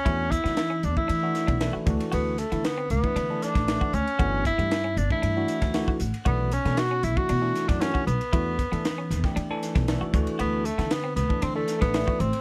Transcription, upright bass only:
X:1
M:4/4
L:1/16
Q:1/4=116
K:Bm
V:1 name="Upright bass" clef=bass
E,,3 E,3 E,, z E,2 z B,,,2 z D,, z | D,,3 D,3 D,, z D,2 z A,,,2 z D,, z | G,,,3 G,,3 G,,, z G,,2 z D,,2 z A,,, z | B,,,3 B,,3 B,,, z B,,2 z F,,2 z B,,, z |
E,,3 E,3 E,, z E,2 z B,,,2 z D,, z | D,,3 D,3 D,, z D,2 z A,,,2 z A,,, z |]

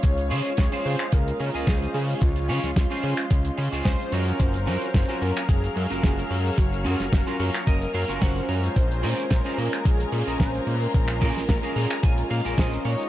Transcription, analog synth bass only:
X:1
M:4/4
L:1/16
Q:"Swing 16ths" 1/4=110
K:Gblyd
V:1 name="Analog synth bass" clef=bass
D,,2 D, z D,, z D, z D,, z D, D,, D,, z D, z | D,,2 D, D,, D,, z D, z D,, z D, D,, D,, z G,, z | G,,,2 G,, z G,,, z G,, z G,,, z G,, G,,, G,,, z G,, z | G,,,2 G,, G,,, G,,, z G,, z G,,, z G,, G,,, G,,, z G,, z |
B,,,2 B,, z B,,, z B,, z B,,, z B,, B,,, B,,, z B,, z | B,,,2 B,, B,,, B,,, z B,, z B,,, z B,, B,,, B,,, z B,, z |]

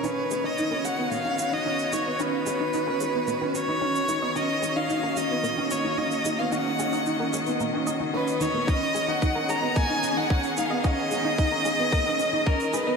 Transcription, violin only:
X:1
M:4/4
L:1/16
Q:1/4=111
K:Ebm
V:1 name="Violin"
c3 e3 g2 f3 e3 d2 | c8- c2 d6 | e3 f3 e4 d2 e3 f | g8 z4 c2 d2 |
e3 g3 b2 a3 g3 f2 | e12 B2 c2 |]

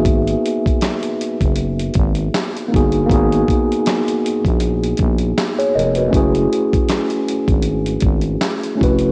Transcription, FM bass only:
X:1
M:4/4
L:1/16
Q:"Swing 16ths" 1/4=79
K:G#phr
V:1 name="FM bass" clef=bass
G,,,2 z4 z F,,,3 G,,,2 z2 =G,,,2 | G,,,2 z4 z ^A,,,3 A,,,2 z2 ^E,,,2 | F,,,2 z4 z G,,,3 G,,,2 z2 ^E,,,2 |]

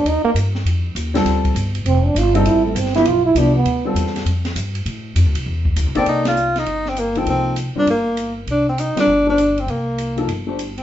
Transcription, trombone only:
X:1
M:4/4
L:1/8
Q:"Swing" 1/4=200
K:Cdor
V:1 name="Trombone"
E B, z6 | z4 C D F E | =E A, C E F E D =B,- | =B,2 z6 |
z8 | z8 | z8 | z8 |
z8 |]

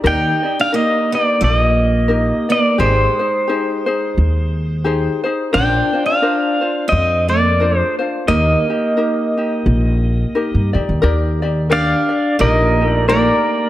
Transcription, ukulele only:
X:1
M:4/4
L:1/8
Q:"Swing" 1/4=87
K:Eb
V:1 name="Ukulele"
[EGBd] [EGd] [EGB] [EG]3 [EGB] [EGd] | [EGAc] [EAc] [EGAc] [EAc]3 [EGAc] [EAc] | [DFBc] [DFc] [DFBc] [Fc]3 [DFBc] [DFc] | [EGB] [EG] [EGB] [EG]3 [EGB] [EGd] |
[EGBd] [EGd] [GBd] [Gd] [EGB] [EG] [EGBd]2 |]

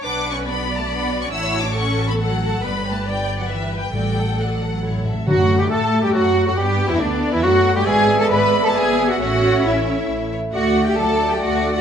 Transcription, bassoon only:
X:1
M:3/4
L:1/16
Q:1/4=137
K:F#phr
V:1 name="Bassoon" clef=bass
z12 | z12 | z12 | z12 |
F,3 G, A,3 G, F,3 F, | G,3 E, D,3 E, F,3 G, | B,12 | A,12- |
A,12 |]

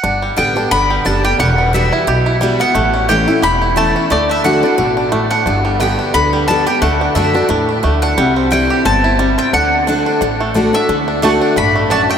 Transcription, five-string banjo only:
X:1
M:4/4
L:1/8
Q:"Swing" 1/4=177
K:G
V:1 name="Five-string banjo"
D G, B, D B, G, D G | G, B,2 E G E G, B, | A, ^C G E G E A, C | A, D D D D D A, D |
D G, B, D B, G, D G | A, D D D D D A, D | G, C E G C E G, C | D2 D D D A, D D |
D D A, D D A, D A, |]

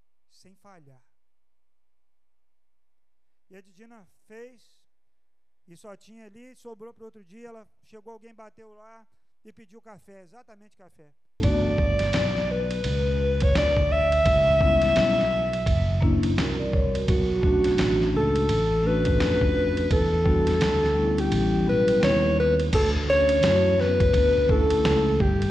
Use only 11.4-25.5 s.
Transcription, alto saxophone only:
X:1
M:4/4
L:1/16
Q:"Swing 16ths" 1/4=85
K:D
V:1 name="Alto saxophone"
d6 B4- B c d2 e2- | e8- e2 z6 | F6 A4 B6 | A6- A G3 B2 c2 B2 |
A2 c4 B4 A4 G2 |]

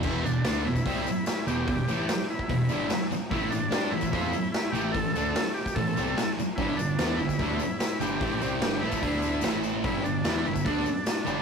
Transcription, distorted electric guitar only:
X:1
M:4/4
L:1/8
Q:1/4=147
K:Em
V:1 name="Distorted electric guitar" clef=bass
[E,,B,,E,] [E,,B,,] [D,A,D] [E,,B,,] [C,G,C] z2 [E,,B,,E,] | [E,,B,,] [A,,E,A,] z2 [E,,B,,] [G,,D,G,] z2 | [A,,E,A,] [A,,E,] [G,DG] [A,,E,] [=F,C=F] z2 [A,,E,A,] | [A,,E,] [D,A,D] z2 [A,,E,] [C,G,C] z2 |
[G,,D,G,] [G,,D,] [E,B,E] [G,,D,] [D,A,D] z2 [G,,D,G,] | [A,,E,A,] [C,G,C] [G,,D,G,] [A,,E,A,] [D,A,D]2 [A,,E,A,]2 | [G,,D,G,] [G,,D,] [E,B,E] [G,,D,] [D,A,D] z2 [G,,D,G,] |]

